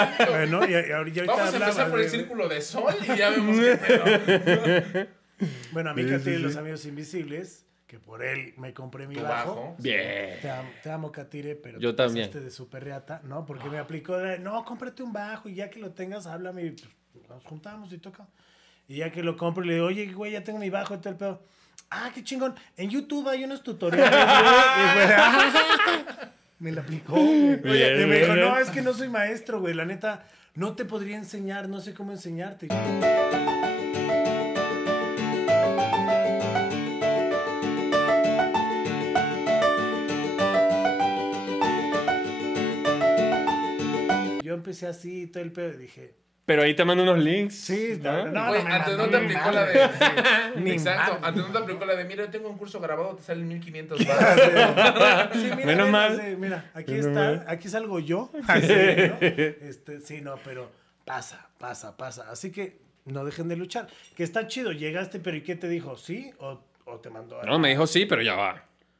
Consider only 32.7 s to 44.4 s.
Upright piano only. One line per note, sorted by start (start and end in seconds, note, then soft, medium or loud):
32.70 32.83 E5 medium
33.02 33.18 E5 loud
33.17 33.33 D5 medium
33.33 33.49 F#5 medium
33.47 33.63 A5 loud
33.63 34.10 F#5 medium
34.09 34.57 E5 medium
34.55 34.85 D5 medium
34.87 35.29 D5 medium
35.48 35.62 E5 loud
35.63 35.79 C#5 medium
35.78 35.94 G5 medium
35.93 36.09 A5 loud
36.08 36.56 E5 medium
36.55 37.03 F#5 loud
37.02 37.33 E5 medium
37.31 37.75 D5 medium
37.92 38.09 D5 loud
38.08 38.40 E5 loud
38.39 38.44 F#5 loud
38.54 39.18 A5 loud
39.15 39.48 F#5 loud
39.47 39.63 E5 medium
39.62 40.20 D5 loud
40.38 40.53 D5 loud
40.54 40.83 E5 medium
40.85 41.00 F#5 loud
41.00 41.64 G5 loud
41.61 41.94 A5 loud
41.92 41.97 D5 medium
42.08 42.66 F#5 loud
42.85 42.90 D5 loud
43.01 43.30 E5 loud
43.32 43.48 F#5 medium
43.47 44.11 A5 loud
44.09 44.41 F#5 loud